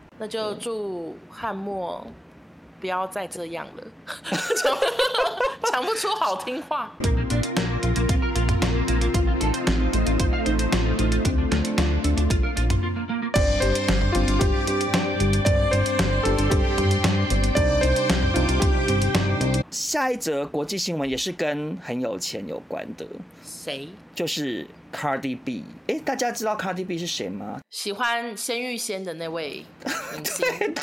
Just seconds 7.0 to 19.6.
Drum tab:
CC |----------------|----------------|----------------|x---------------|
HH |x-xxx-xxx-xxx-xx|x-xxx-xxx-xxx-xx|x-xxx-xxx-xx----|x-xxx-xxx-xxx-xx|
SD |----o-------o---|----o-------o---|--o-o-----------|----o-------o---|
T2 |-----------o----|----------------|-----------o----|-----o----------|
BD |o-------o-------|o-------o-------|o-------o-------|o-------o-------|

CC |----------------|----------------|
HH |x-xxx-xxx-xxx-xx|x-xxx-xxx-xxx-xx|
SD |----o-------o---|----o-------o---|
T2 |----------o-----|-----o----------|
BD |o-------o-------|o-------o-------|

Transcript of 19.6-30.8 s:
下一则国际新闻也是跟很有钱有关的，谁？就是 Cardi B，哎，大家知道 Cardi B 是谁吗？喜欢鲜芋仙的那位明星，